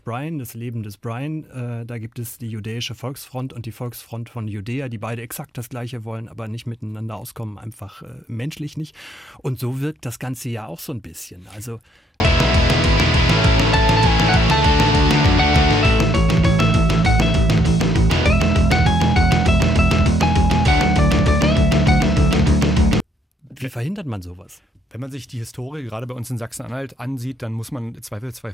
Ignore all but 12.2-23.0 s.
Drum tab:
CC |x---x---x---x---|x---x---x---x---|x---x-----------|----------------|
HH |----------------|----------------|----------------|o---o---o---o---|
SD |--o---o---o---o-|--o---o---o---o-|--o---o-o---o-o-|--o---o---o---o-|
BD |o---o---o---o---|o---o---o---o---|o---o---o---o---|o---o--oo---o---|

CC |----------------|----------------|----------------|----------------|
HH |o---o---o---o---|o---o---o---o---|o---o---o---o---|o---o---o---o---|
SD |--o---o---o---o-|--o---o---o---o-|--o---o---o---o-|--o---o---o---o-|
BD |o---o--oo---o---|o---o--oo---o---|o---o--oo---o---|o---o--oo---o---|

CC |----------------|
HH |o---o---o---o---|
SD |--o---o---o---o-|
BD |o---o--oo---o---|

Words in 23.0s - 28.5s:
wie verhindert man sowas? Wenn man sich die Historie gerade bei uns in Sachsen-Anhalt ansieht, dann muss man zweifelsfrei